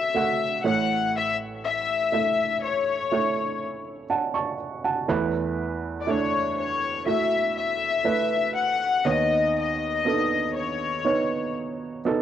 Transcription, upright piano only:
0.00 0.60 F#1 medium
0.00 0.60 F#2 medium
0.00 0.15 A3 medium
0.00 0.15 F#4 medium
0.00 0.66 E5 medium
0.15 0.63 A3 medium
0.15 0.65 F#4 medium
0.15 0.65 F#5 medium
0.64 4.55 A1 soft
0.64 4.55 A2 soft
0.64 2.05 A3 medium
0.64 2.05 E4 medium
0.64 2.06 C#5 medium
2.12 3.06 A3 medium
2.12 3.06 E4 soft
2.12 3.06 E5 medium
3.12 4.05 A3 medium
3.12 4.05 E4 medium
3.12 4.05 C#5 medium
4.10 4.33 F#5 soft
4.10 4.33 A5 medium
4.34 4.81 A5 soft
4.34 4.81 C#6 medium
4.84 5.31 F#5 soft
4.84 5.31 A5 medium
5.08 9.02 E2 medium
5.08 9.01 E3 medium
5.08 6.02 A3 medium
5.08 6.02 E4 medium
5.08 6.02 B4 medium
6.07 7.01 A3 medium
6.07 7.02 D4 medium
6.07 7.01 E4 medium
7.06 8.00 A3 medium
7.06 8.01 E4 soft
7.06 8.01 F#4 medium
8.04 9.00 A3 medium
8.04 9.00 E4 medium
8.04 9.00 B4 medium
9.05 12.22 D#2 soft
9.05 12.22 D#3 soft
9.05 10.00 B3 medium
9.05 10.00 D#4 medium
9.05 10.01 C#5 medium
10.05 11.00 B3 medium
10.05 10.12 D4 soft
10.05 11.00 A4 medium
10.12 11.03 D#4 soft
11.05 12.00 B3 medium
11.05 12.00 D#4 medium
11.05 12.01 C#5 medium
12.05 12.22 B3 medium
12.05 12.22 D#4 medium
12.05 12.22 A4 medium

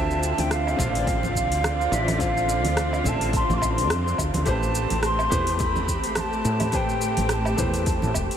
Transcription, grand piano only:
0.00 0.75 D3 loud
0.00 0.75 C4 medium
0.00 0.76 F4 medium
0.00 0.76 E5 loud
0.76 2.16 D3 loud
0.76 2.17 C4 medium
0.76 2.17 F4 medium
0.76 2.18 F5 loud
2.18 3.01 D3 medium
2.18 3.02 C4 medium
2.18 3.02 F4 medium
2.18 3.03 F5 medium
3.04 4.43 D3 medium
3.04 4.44 C4 medium
3.04 4.44 F4 medium
3.04 4.45 E5 medium
4.45 5.28 A3 medium
4.45 5.28 G4 medium
4.45 5.29 B4 medium
4.45 5.29 C5 loud
5.30 6.69 A3 loud
5.30 6.70 G4 medium
5.30 6.70 B4 medium
5.30 6.71 C5 loud
6.72 7.54 A3 medium
6.72 7.55 G4 medium
6.72 7.55 B4 medium
6.72 7.56 C5 loud
7.56 8.36 A3 medium
7.56 8.36 G4 medium
7.56 8.36 B4 medium
7.56 8.36 C5 medium

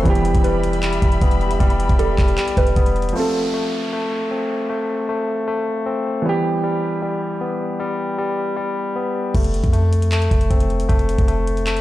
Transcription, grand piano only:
0.02 3.10 E3 medium
0.02 3.11 B3 medium
0.10 3.13 G4 medium
3.12 6.19 F3 medium
3.12 6.21 C4 medium
3.19 6.23 A4 medium
6.22 9.29 E3 medium
6.22 9.31 B3 medium
6.29 9.33 G4 medium

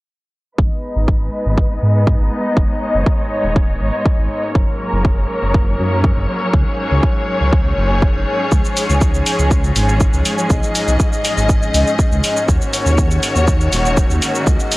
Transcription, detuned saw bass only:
0.58 0.69 G#1 medium
0.96 1.29 G#1 medium
1.46 1.79 G#1 medium
1.82 2.16 G#2 medium
2.20 2.30 G#1 medium
2.57 2.67 F#1 medium
2.94 3.04 F#1 medium
3.44 3.77 D#1 medium
3.81 3.91 G#1 medium
4.18 4.28 G#1 medium
4.55 4.65 F#1 medium
4.93 5.26 F#1 medium
5.42 5.75 F#1 medium
5.79 6.13 F#2 medium
6.17 6.26 F#1 medium
6.54 6.64 C#2 medium
6.91 7.01 C#2 medium
7.41 7.74 C#2 medium
7.77 8.11 F#1 medium
8.15 8.25 F#1 medium
8.52 8.62 C#2 loud
8.90 9.22 C#2 medium
9.39 9.72 C#2 medium
9.76 10.09 G#1 medium
10.14 10.23 C#2 loud
10.50 10.60 B1 medium
10.88 10.97 B1 medium
11.37 11.70 G#1 medium
11.74 11.84 C#2 loud
12.12 12.21 C#2 loud
12.48 12.59 D#2 loud
12.86 13.19 D#2 medium
13.36 13.69 D#2 medium
13.72 14.06 D#1 medium
14.10 14.20 D#2 medium
14.47 14.57 C#2 medium

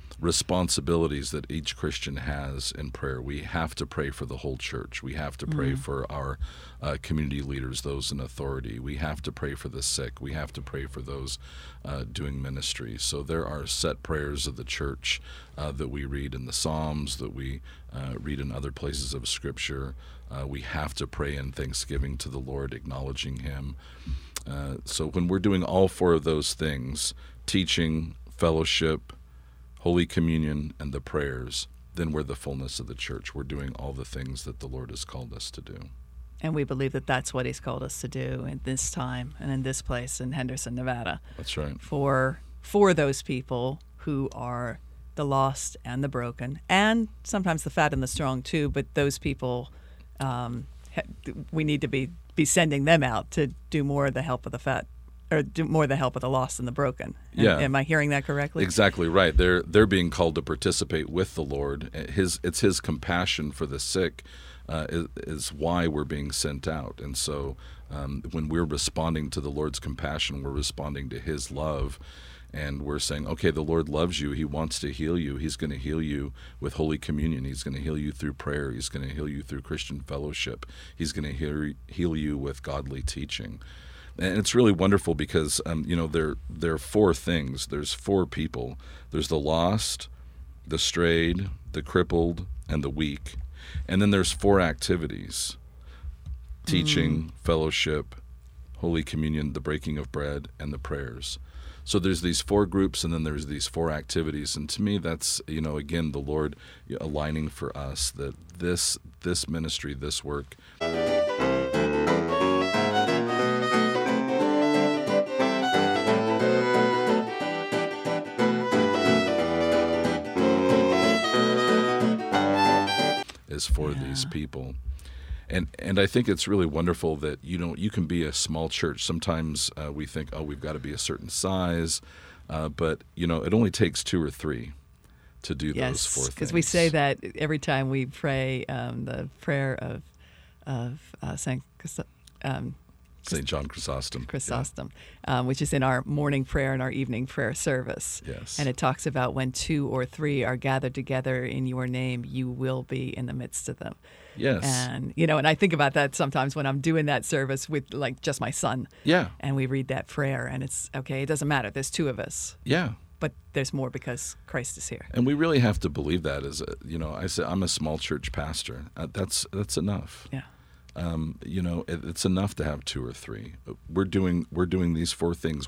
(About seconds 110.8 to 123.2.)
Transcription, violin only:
110.80 110.92 E5 medium
110.96 111.31 D5 medium
111.29 111.45 B4 medium
111.43 111.75 C5 medium
112.08 112.17 B4 medium
112.29 112.63 C#5 medium
112.61 112.93 E5 medium
112.93 113.06 F#5 medium
113.08 113.17 E5 medium
113.27 113.58 D#5 medium
113.61 113.96 D#5 medium
113.95 114.07 B4 medium
114.08 114.17 B4 medium
114.29 114.44 C5 medium
114.42 114.63 D5 medium
114.62 114.98 E5 medium
114.97 115.08 D5 medium
115.09 115.18 B4 medium
115.29 115.43 C5 medium
115.42 115.61 E5 medium
115.62 115.97 F#5 medium
115.95 116.10 E5 medium
116.09 116.31 A4 medium
116.30 116.43 B4 medium
116.41 116.61 C5 medium
116.63 117.11 B4 medium
117.10 117.28 A4 medium
117.29 118.03 G4 medium
118.41 118.50 B4 medium
118.61 118.96 B4 medium
118.95 119.29 E5 loud
119.27 119.59 D5 medium
119.60 119.90 D5 medium
120.41 120.58 C5 medium
120.60 120.94 C5 medium
120.92 121.25 E5 loud
121.24 121.56 D#5 loud
121.57 121.86 D#5 medium
122.34 122.43 F#5 loud
122.54 122.84 A5 loud
122.87 123.23 G5 loud

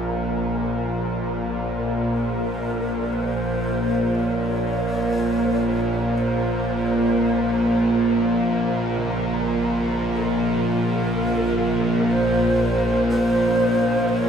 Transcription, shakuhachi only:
2.14 3.15 A#4 medium
3.13 3.24 B4 loud
3.24 4.17 C5 loud
4.15 4.20 D#5 loud
4.19 6.19 C#5 loud
6.17 9.15 C5 medium
10.14 10.25 A4 loud
10.25 12.13 A#4 loud
12.12 13.09 C5 loud
13.09 14.10 C5 loud
14.09 14.29 C#5 loud

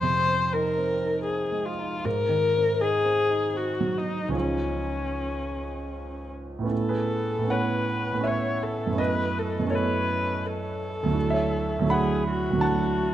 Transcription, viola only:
0.00 0.54 C5 medium
0.52 1.23 A#4 medium
1.24 1.67 G#4 medium
1.65 2.06 F4 medium
2.05 2.83 A#4 medium
2.81 3.58 G#4 medium
3.56 3.99 F#4 medium
3.97 4.35 D#4 medium
4.37 6.30 C#4 medium
6.72 7.52 A4 medium
7.50 8.28 B4 medium
8.26 8.64 C#5 soft
8.63 9.01 A4 soft
9.00 9.40 B4 medium
9.39 9.76 A4 medium
9.74 10.47 B4 medium
10.46 11.95 A4 medium
11.94 12.28 G#4 medium
12.29 13.13 F#4 medium

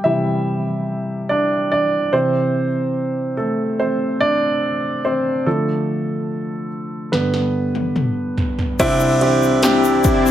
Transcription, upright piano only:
0.00 0.05 G3 medium
0.00 2.15 G4 medium
0.00 1.33 E5 medium
0.00 2.14 G5 medium
0.04 2.09 C3 soft
0.04 2.09 E3 soft
0.04 2.09 G3 soft
0.04 1.26 E4 medium
1.29 1.69 D4 medium
1.29 1.70 D5 medium
1.72 2.11 D4 soft
1.72 2.14 D5 medium
2.12 2.68 C3 soft
2.12 2.68 E3 soft
2.12 3.34 C4 medium
2.12 3.41 C5 medium
3.37 3.76 A3 soft
3.37 3.80 A4 medium
3.80 4.18 C4 medium
3.80 4.22 C5 medium
4.20 5.00 D4 medium
4.20 5.00 D5 medium
5.05 5.44 C4 medium
5.05 5.47 C5 medium
5.46 6.67 D3 soft
5.46 6.67 F3 soft
5.46 7.09 A3 medium
5.46 7.18 A4 medium
7.12 8.75 G2 soft
7.12 8.75 D3 soft
7.12 8.34 B3 soft
7.12 8.33 B4 medium
8.80 10.30 C2 medium
8.80 10.30 C3 medium
8.80 9.19 C4 loud
8.80 9.19 D4 medium
8.80 9.19 E4 loud
9.21 9.61 C4 medium
9.21 9.61 D4 medium
9.21 9.61 G4 medium
9.63 10.30 C4 medium
9.63 10.30 D4 medium
9.63 10.30 G4 medium

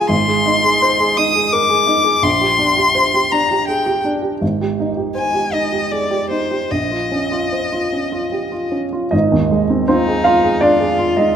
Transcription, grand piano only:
0.00 0.13 F4 soft
0.00 0.13 G#4 soft
0.00 0.13 A#4 soft
0.00 0.13 C5 soft
0.09 2.18 G#1 medium
0.28 0.57 G#4 soft
0.46 0.75 D#4 medium
0.64 0.93 G#4 soft
0.82 1.11 C5 medium
1.00 1.28 G#4 soft
1.17 1.46 D#4 soft
1.35 1.63 G#4 soft
1.53 1.70 A#4 soft
1.70 1.98 G#4 soft
1.87 2.16 D#4 soft
2.04 2.23 G#4 soft
2.23 4.37 A#1 soft
2.41 2.70 G4 soft
2.58 2.88 D4 soft
2.77 3.06 G4 soft
2.95 3.24 C5 soft
3.14 3.43 G4 soft
3.32 3.61 D4 soft
3.51 3.79 G4 soft
3.69 3.87 G#4 soft
3.86 4.16 G4 soft
4.04 4.34 D4 soft
4.22 4.41 G4 soft
4.41 6.66 G#1 soft
4.61 4.90 G4 soft
4.80 5.09 D#4 soft
4.97 5.26 G4 soft
5.15 5.45 C5 soft
5.34 5.64 G4 soft
5.53 5.83 D#4 soft
5.72 6.03 G4 soft
5.92 6.11 G#4 soft
6.11 6.42 G4 soft
6.31 6.62 D#4 soft
6.51 6.70 G4 soft
6.71 9.10 A#1 soft
6.91 7.23 F4 soft
7.12 7.44 C#4 soft
7.31 7.64 F4 soft
7.52 7.84 C5 soft
7.72 8.04 F4 soft
7.92 8.24 C#4 soft
8.12 8.44 F4 soft
8.32 8.52 G4 soft
8.52 8.85 F4 soft
8.71 9.05 C#4 soft
8.93 9.13 F4 soft
9.11 11.31 G#1 medium
9.11 9.85 D#4 soft
9.11 9.89 D#5 medium
9.32 9.63 D#2 soft
9.51 9.82 G#3 soft
9.70 9.87 C4 soft
9.88 10.23 C4 medium
9.88 10.18 F4 soft
9.88 10.25 C5 medium
10.08 10.37 G#4 soft
10.24 10.60 F4 medium
10.24 10.62 F5 medium
10.44 10.73 G#4 soft
10.61 11.13 D4 medium
10.61 10.91 F4 soft
10.61 11.17 D5 medium
10.80 11.10 G#4 soft
10.99 11.28 F4 soft
11.17 11.36 G#3 soft
11.17 11.35 D#4 soft
11.17 11.35 D#5 medium

